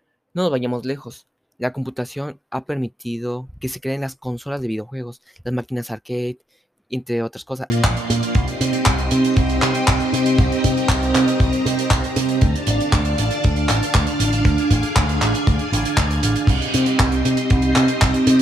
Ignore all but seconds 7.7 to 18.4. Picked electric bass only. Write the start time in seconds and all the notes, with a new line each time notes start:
Already playing: A#2
7.84 A#1
8.10 A#2
8.35 C2
8.61 C3
8.86 C2
9.11 C3
9.37 C2
9.62 C3
9.88 C2
10.13 C3
10.39 C2
10.64 C3
10.89 C2
11.15 C3
11.40 C2
11.66 C3
11.91 C2
12.16 C3
12.42 D2
12.67 A1
12.93 D2
13.18 A1
13.45 D2
13.69 A1
13.95 D2
14.20 A1
14.45 D2
14.71 A1
14.96 D2
15.21 A1
15.47 D2
15.72 A1
15.97 D2
16.23 A1
16.47 C2
16.74 C3
17.00 C2
17.25 C3
17.51 C2
17.76 C3
18.02 C2
18.27 C3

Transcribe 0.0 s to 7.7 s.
No nos vayamos lejos. La computación ha permitido que se creen las consolas de videojuegos, las máquinas arcade, entre otras cosas.